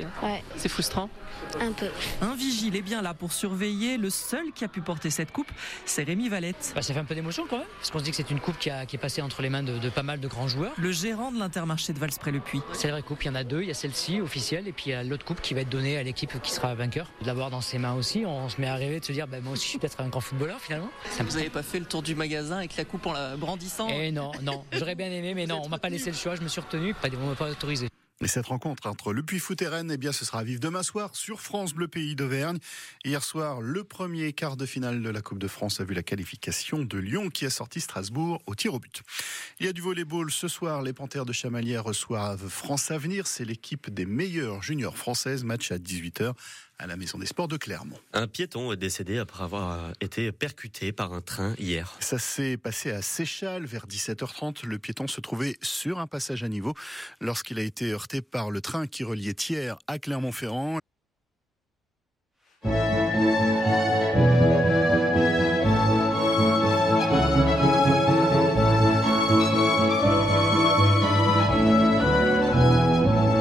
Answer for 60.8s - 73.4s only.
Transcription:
62.64 A1 A2 E3 C#4 E4 A4 C#5 E5 A6
62.90 A2 E3 E4 A4 C#5
63.15 A2 E3 E4 A4 C#5 A5
63.39 A2 E3 E4 A4 C#5
63.64 A2 E3 E4 A4 C#5 F#5
63.90 A2 E3 E4 A4 C#5
64.02 E5
64.14 E1 E2 E3 B3 E4 G#4 B4 D5 G#6
64.39 E2 E3 E4 G#4 B4
64.51 C#5
64.64 E2 E3 E4 G#4 B4 D5
64.90 E2 E3 E4 G#4 B4
65.13 E2 E3 E4 G#4 B4 E5
65.38 E2 E3 E4 G#4 B4
65.62 A1 A2 E3 C#4 E4 A4 C#5 A5 E6
65.88 A2 E3 E4 A4 C#5
66.12 A2 E3 E4 A4 C#5 C#6
66.36 A2 E3 E4 A4 C#5
66.59 A2 E3 E4 A4 C#5 A5
66.85 A2 E3 E4 A4 C#5
67.00 G#5
67.09 C#2 C#3 E3 E4 A4 C#5 F#5
67.34 C#3 E3 E4 A4 C#5
67.47 E5
67.58 C#3 E3 E4 A4 C#5 G#5
67.82 C#3 E3 E4 A4 C#5
68.07 C#3 E3 E4 A4 C#5 A5
68.31 C#3 E3 E4 A4 C#5
68.55 A1 A2 E3 C#4 E4 A4 C#5 A5 E6
68.79 A2 E3 E4 A4 C#5
69.04 A2 E3 C#4 E4 A4 C#5 C#6 E6
69.28 A2 E3 E4 A4 C#5
69.41 E6
69.52 A2 E3 C#4 E4 A4 C#5 C#6 E6
69.77 A2 E3 E4 A4 C#5
69.90 D6
70.01 G#1 G#2 E3 D4 E4 B4 D5 C#6 E6
70.27 G#2 E3 E4 B4 D5
70.52 G#2 E3 E4 B4 D5
70.77 G#2 E3 E4 B4 D5
71.01 G#2 E3 D4 E4 B4 D5 B5 E6
71.26 G#2 E3 E4 B4 D5
71.40 G#5
71.51 A1 A2 E3 C#4 E4 A4 C#5 E5 E6
72.01 D2 F#3 B3 D4 B4 D5 B5 F#6
72.27 C#5
72.42 A5
72.52 E1 E2 E3 B3 E4 B4 G#5 E6
72.93 G#5
73.05 A1 A2 E3 C#4 E4 A4 C#5 A5 E6

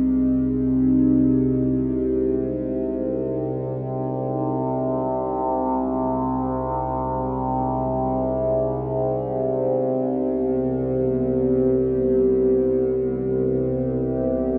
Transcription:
Already playing: C2 C3 C4 D#4 G#4 D#5
9.31 B3
9.58 E4
12.56 G4
13.91 D5

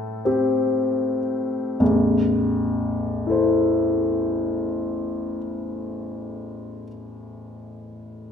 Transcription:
Already playing: A2 A3 A4 E5 A5
0.25 C4 G4
1.80 A1 E2
3.27 E4 A4
3.31 C5

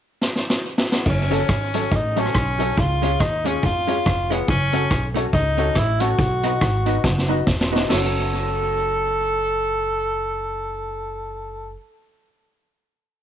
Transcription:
0.21 snare
0.36 snare
0.50 snare
0.78 snare
0.91 B3, snare
1.06 F#1 C#4, kick, crash
1.30 F#3 A3 C#4 F#4 A4 C#5, closed hi-hat
1.49 G#1, kick, cross-stick
1.74 F#3 A3 C#4 F#4 A4 C#5, closed hi-hat
1.92 A1 D#4 A4 C#5, kick
2.16 F#3 A3 C#4 F#4 A4 C#5, closed hi-hat
2.25 cross-stick
2.34 B1, kick, cross-stick
2.59 F#3 A3 C#4 F#4 A4 C#5, closed hi-hat
2.78 C#2 F4, kick
3.02 G#3 C#4 F4 G#4 C#5, closed hi-hat
3.20 D#2 D#4, kick, cross-stick
3.45 G#3 C#4 F4 G#4 C#5, closed hi-hat
3.63 F2 F4, kick
3.87 G#3 C#4 F4 G#4 C#5, closed hi-hat
4.06 F1, kick, cross-stick
4.30 G#3 B3 C#4 F4 G#4 C#5, closed hi-hat
4.48 F#1 C#4, kick
4.73 A3 C#4 F#4 A4 C#5, closed hi-hat
4.91 B1, kick, cross-stick
5.14 A3 C#4 F#4 A4 C#5, closed hi-hat
5.33 C#2 D#4 A4 C#5, kick
5.57 A3 C#4 F#4 A4 C#5, closed hi-hat
5.75 A1 E4, kick, cross-stick
6.00 A3 C#4 F#4 A4 C#5, closed hi-hat
6.19 B1, kick
6.43 B3 D#4 F#4 B4 D#5, closed hi-hat
6.61 G#1, kick, cross-stick
6.86 B3 D#4 F#4 B4 D#5, closed hi-hat
7.04 F#1, kick, snare
7.18 snare
7.28 B3 D#4 F#4 B4 D#5
7.46 E1, kick, snare
7.61 snare
7.71 B3 D#4 F#4 B4 D#5
7.76 snare
7.88 F#1 A3 C#4 F#4 A4 C#5, snare, crash
7.93 A4

